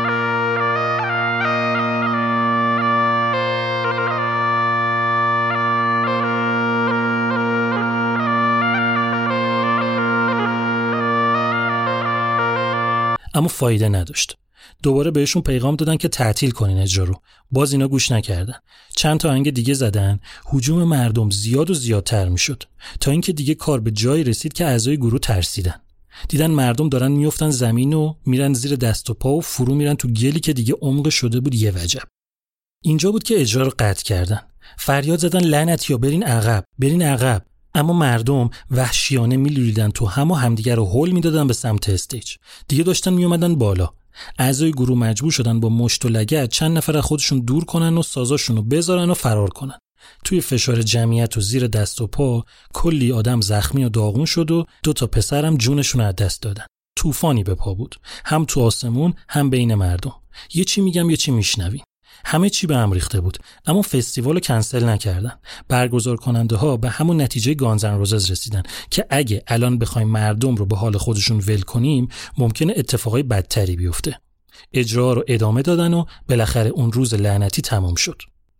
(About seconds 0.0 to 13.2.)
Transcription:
bagpipes
Already playing: A#2 A#3
0.05 F5
0.09 A#4
0.57 D5 F5
0.76 D#5
0.99 A5
1.04 G5
1.10 F5
1.41 D#5 G5
1.75 F5
1.79 D#5
2.02 F5
2.07 D#5
2.14 D5
2.78 D5 F5
3.34 C5
3.85 A#4
3.92 C5
3.98 A#4
4.08 D#5 F5
4.18 D5
5.51 F5
5.55 D5
6.04 C5 F5
6.20 A#4 D5
6.88 A#4 C5
7.31 C5
7.36 A#4
7.72 C5
7.76 G#4
7.81 A#4
8.16 D#5 F5
8.27 D5
8.62 F5
8.74 G5
8.78 F5
8.96 D5
9.13 A#4
9.27 C5 D5
9.63 D5
9.78 C5 F5
9.98 A#4
10.28 C5
10.33 A#4
10.39 G#4
10.46 A#4
10.93 D#5
11.01 D5
11.35 D#5
11.52 F5
11.69 D5
11.87 C5
12.02 D5 F5
12.39 A#4
12.56 C5
12.73 D5

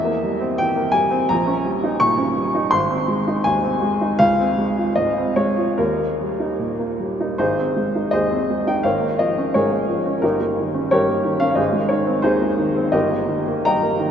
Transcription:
upright piano
Already playing: E2 E5
0.05 A#3
0.24 G3
0.40 C4
0.58 E3 G5
0.76 A#3
0.92 G3 G#5
1.11 C4
1.29 A#1 A#5
1.47 C#4
1.65 G3
1.84 D#4
2.00 A#2 C#6
2.18 C#4
2.37 G3
2.55 D#4
2.71 G#1 C6
2.90 C4
3.08 G#3
3.28 D#4
3.44 D#2 G#5
3.64 C4
3.82 G#3
4.01 D#4
4.19 C#2 F5
4.39 C4
4.58 G#3
4.78 F4
4.96 G#2 D#5
5.17 C4
5.36 G#3 C#5
5.57 F4
5.78 D#2 A#4
5.99 A#3
6.21 G3
6.40 D#4
6.59 A#2
6.79 A#3
7.00 G3
7.21 D#4
7.38 G#1 D#4 G#4 C5
7.58 C4
7.76 G#3
7.96 D#4
8.11 D#2 G#4 C5 D#5
8.31 C4
8.50 G#3
8.67 D#4 G5
8.83 G#1 A#4 C#5 F5
9.01 A#3
9.19 F3 D#5
9.38 C#4
9.54 G#2 G#4 A#4 C#5
9.72 A#3
9.89 F3
10.06 C#4
10.22 G1 D#4 G4 A#4
10.40 A#3
10.58 D#3
10.74 C#4
10.91 G2 G4 A#4 C#5
11.08 A#3
11.25 D#3
11.40 C#4 F5
11.51 F5
11.55 G#1 G#4 C5 D#5
11.73 G#3
11.89 D#3 C#5
12.06 C4
12.22 D#2 D#4 G#4 C5
12.41 G#3
12.59 D#3
12.76 C4
12.92 G1 G4 A#4 D#5
13.10 A#3
13.29 D#3
13.48 A#3
13.65 G2 D#5 G5 A#5
13.83 A#3
14.00 D#3

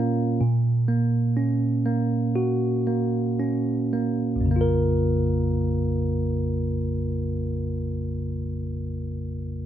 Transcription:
tine electric piano
Already playing: A#2 A#3 C#4 F4
0.41 A#2
0.88 A#3
1.37 C#4
1.86 A#3
2.36 F#4
2.87 A#3
3.40 C#4
3.93 A#3
4.36 A#1
4.41 F2
4.46 C#3
4.51 A#3
4.56 F4
4.61 A#4

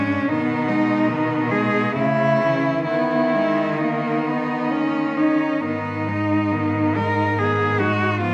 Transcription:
cello
Already playing: G#2 G#3 C#4 D4
0.28 B2 D#3 B3 D#4
0.68 G#3 D#4
1.09 D#3 B3
1.51 G#3 D#4 G#4
1.95 C#3 A3 E4
2.40 E3 C#4
2.85 D#3 B3 E4
3.34 G#3 D#4
3.78 A#3 B3 D#4
4.26 B3 D#4
4.71 A#3 C#4
5.15 C#4 D#4
5.19 D#4
5.62 G#2 D#3 B3 D#4
6.08 G#3 D#4
6.52 D#3 B3
6.96 G#3 D#4 A#4
7.38 D#3 B3 G#4
7.80 G#3 D#4 F#4
8.21 F3 B3 F4

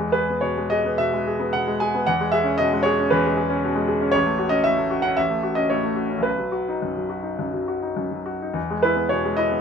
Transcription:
grand piano
Already playing: E2
0.00 G#3
0.12 G#4 B4
0.30 B3
0.41 B2 C#5
0.57 G#3
0.70 G#4 D#5
0.85 B3
0.98 B2 E5
1.13 G#3
1.27 G#4
1.40 B3
1.53 B2 F#5
1.68 G#3
1.80 G#4 G#5
1.95 B3
2.07 E2 F#5
2.20 G#3
2.32 G#4 E5
2.43 C#4
2.58 B2 D#5
2.73 G#3
2.83 G#4 C#5
2.99 C#4
3.10 E2 B4
3.26 G#3
3.37 G#4
3.50 C#4
3.65 B2
3.75 G#3
3.88 G#4
4.01 C#4
4.12 A1 C#5
4.26 A3
4.39 F#4
4.49 C#4 D#5
4.64 A2 E5
4.78 A3
4.91 F#4
5.02 C#4 F#5
5.17 A1 E5
5.30 A3
5.43 F#4
5.55 C#4 D#5
5.70 A2 C#5
5.83 A3
5.96 F#4
6.10 C#4
6.18 B1
6.23 B4
6.38 F#3
6.52 F#4
6.69 D#4
6.82 F#2
6.97 F#3
7.10 F#4
7.23 D#4
7.39 F#2
7.53 F#3
7.68 F#4
7.83 D#4
7.96 F#2
8.12 F#3
8.26 F#4
8.42 D#4
8.54 E2
8.70 G#3
8.83 E4 B4
8.96 B3
9.09 B2 C#5
9.25 G#3
9.37 E4 D#5
9.52 B3

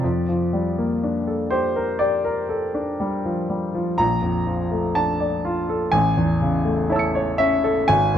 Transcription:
grand piano
Already playing: D5
0.04 F2
0.29 F3
0.53 G3
0.78 A#3
1.04 D4
1.27 A4
1.50 G4 C5
1.76 A#4
1.99 G4 D5
2.25 A#4
2.49 A4
2.74 D4
3.00 G3
3.25 F3
3.49 G3
3.74 F3
3.98 A#1 A#5
4.22 F2
4.47 F3
4.71 A3
4.95 D4 A5
5.20 D5
5.45 F4
5.69 A4
5.92 A1 G#5
6.17 E2
6.42 C#3
6.65 A3
6.89 E4 C#5 A5
6.96 E6 C#7
7.15 C#5
7.38 C#4 E5
7.64 A4
7.88 G#1 G#5
8.14 D#2

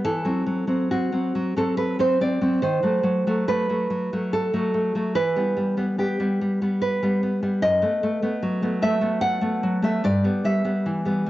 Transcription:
nylon-string guitar
0.04 E3 A4
0.25 F#3 C4
0.46 F#3
0.67 F#3 C4
0.91 C4 F#4
1.12 F#3 C4
1.35 F#3
1.56 F#3 C4 A4
1.77 B4
1.99 F#3 C4 C5
2.21 C4 D5
2.41 F#3 C4
2.62 D#3 C5
2.83 F#3 A3
3.03 F#3
3.27 F#3 A3
3.48 A3 B4
3.69 F#3 A3
3.90 F#3
4.13 F#3 A3
4.33 A4
4.54 F#3 A3
4.74 A3
4.95 F#3 A3
5.15 E3 B4
5.36 G3 B3
5.57 G3
5.77 G3 B3
5.98 B3 G4
6.20 G3 B3
6.41 G3
6.62 G3 B3
6.82 B4
7.03 G3 B3
7.23 B3
7.43 G3 B3
7.62 F#2 D#5
7.82 A3 B3
8.03 A3
8.23 A3 B3
8.43 F#3
8.62 A3 B3
8.82 A3 E5
9.01 A3 B3
9.21 F#5
9.41 A3 B3
9.63 F#3
9.82 A3 B3 E5
10.04 G2 D5
10.24 G3 B3
10.44 G3 E5
10.64 G3 B3
10.86 E3
11.05 G3 B3
11.26 G3

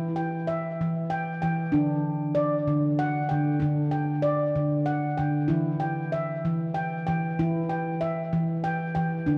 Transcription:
handpan
Already playing: E3 E4 G5
0.16 G5
0.47 E5
0.81 E3
1.10 G5
1.42 E3 G5
1.72 D3 D4
2.35 D5
2.68 D3
2.99 F#5
3.29 D3 G5
3.60 D3 D4
3.91 G5
4.22 D5
4.56 D3
4.86 F#5
5.17 D3 G5
5.48 E3 E4
5.80 G5
6.12 E5
6.45 E3
6.74 G5
7.07 E3 G5
7.39 E3 E4
7.69 G5
8.01 E5
8.33 E3
8.64 G5
8.95 E3 G5
9.26 D3 D4

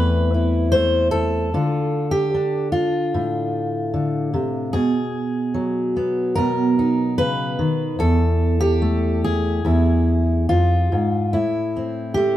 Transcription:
steel-string acoustic guitar
Already playing: E2 A3 C4 B4
0.34 E4
0.72 A3 C5
1.11 A4
1.54 D3 F4
2.11 G4
2.34 D4
2.72 F4
3.14 A2
3.94 D3
4.34 C3
4.73 B2 G#4
5.54 F#3
5.97 B3
6.35 B2 A#4
6.79 D#4
7.18 C#3 B4
7.59 D#3
7.99 E2 A4
8.60 G4
8.82 A3
9.24 G#4
9.65 E2 E4
10.49 F2 F4
10.92 G#2
11.33 A2 E4
11.76 C4
12.14 A3 G4

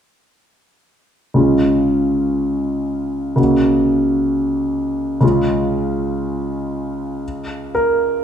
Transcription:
grand piano
1.34 C#2 G#3 C#4 F4
3.36 C#2 A#3 C#4 F#4
5.21 C#2 G#3 C#4 F4
7.75 A#4

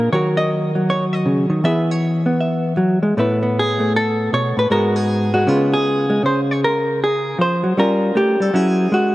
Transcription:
hollow-body jazz guitar
Already playing: D4 F4 A#4
0.12 D#3 F#3 F#4 A#4 C#5
0.37 D#5
0.75 F#3
0.90 C#5
1.13 D#5
1.26 C#3
1.50 D#3
1.64 E3 B3 E4 G#4 E5
1.91 C#5
2.26 B3
2.41 E5
2.77 F#3
3.03 G#3
3.17 A2 A3 B3 E4 B4
3.43 B3
3.59 G#4
3.80 A3
3.96 A4
4.33 B2 C#5
4.57 A2 B4
4.70 G#2 G#3 B3 F#4 A#4
4.96 G#4
5.34 G#3 F#4
5.47 C#3 G#3 B3 F4
5.74 G#4
6.10 G#3
6.23 C#3 C5
6.51 C#5
6.64 A#4
7.04 G#4
7.39 F3 C5
7.63 F#3
7.77 G3 C#4 F4 A#4
8.15 A3 G4
8.40 G3 A4
8.54 F#3 C#4 E4 G#4
8.92 G#3 F#4

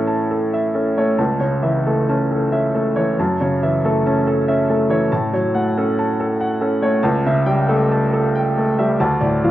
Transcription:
grand piano
Already playing: A2 E3 A3 C#4 A4 C#5 E5 A5
0.07 A5
0.31 A4
0.54 E5
0.75 C#4 A4
0.98 A3 C#5
1.18 C#2 A5
1.40 C#3 C#5
1.63 E3 E5
1.87 A3 A4
2.09 C#4 A5
2.31 A4
2.52 C#4 E5
2.74 A3 A4
2.96 E3 C#5
3.19 F#2 A5
3.41 C#3 C#5
3.63 E3 E5
3.85 A3 A4
4.06 C#4 A5
4.27 A4
4.48 C#4 E5
4.70 A3 A4
4.89 E3 C#5
5.12 A2 A5
5.33 F#3 C#5
5.54 A3 F#5
5.77 C#4 A4
5.98 A5
6.20 A4
6.40 F#5
6.61 C#4 A4
6.82 A3 C#5
7.03 C#2 A5
7.26 C#3 E5
7.46 G3 G5
7.69 A3 A4
7.92 A5
8.13 A4
8.35 G5
8.57 A3 A4
8.78 G3 E5
9.00 D2 A5
9.20 A2 D5
9.44 F3 F5

